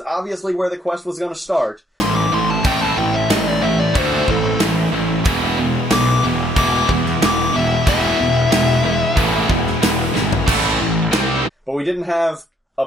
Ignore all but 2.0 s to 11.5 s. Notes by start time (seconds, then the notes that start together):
2.00 A1 A2 E3 A3 C4 E4 C6
2.16 D6
2.32 A1 A2 E3 A3 C4 E4 C6
2.50 A5
2.64 A1 A2 E3 A3 C4 E4 G5, kick, open hi-hat
2.82 A5
2.97 A1 A2 E3 G5
3.14 E5
3.30 A1 A2 E3 A3 C4 E4 D#5, snare, open hi-hat
3.48 D5
3.62 A2 E3 A3 C4 E4 E5
3.80 D5
3.94 D2 A2 E3 A3 C4 E4 C5, kick, open hi-hat
4.28 A1 A2 E3 A4, kick
4.60 A1 A2 E3 A3 C4 E4, snare, open hi-hat
4.93 A1 A2 E3 A3 C4 E4
5.25 E1 E2 B2 E3 G#3 B3 E4, kick, open hi-hat
5.59 E2 B2
5.90 B1 E2 B2 E3 G#3 B3 E4 D6, snare, open hi-hat
6.23 E1 E2 B2 E3 G#3 B3 E4
6.56 E1 E2 B2 E3 G#3 B3 E4 D6, kick, open hi-hat
6.89 E2 B2, kick
7.06 snare
7.21 E1 E2 B2 E3 G#3 B3 E4, snare, open hi-hat
7.26 D6
7.54 E1 E2 B2 E3 G#3 B3 E4 E5
7.87 E1 E2 B2 E3 G#3 B3 E4 E5, kick, open hi-hat
8.20 E1 E2 B2
8.51 E1 E2 B2 E3 G#3 B3 E4, snare, open hi-hat
8.83 E2 B2 E3 G#3 B3 E4
9.16 A1 E2 B2 E3 G#3 B3 E4, kick, open hi-hat
9.49 E1 E2 B2, kick
9.67 snare
9.81 E1 E2 B2 E3 G#3 B3 E4, snare, open hi-hat
10.13 G#1 E2 B2 E3 G#3 B3 E4, snare
10.32 floor tom
10.46 A1 A2 E3 A3, kick, crash
10.79 A1 A2 E3
11.11 C2 C3 G3 C4, snare, crash
11.45 A2 E3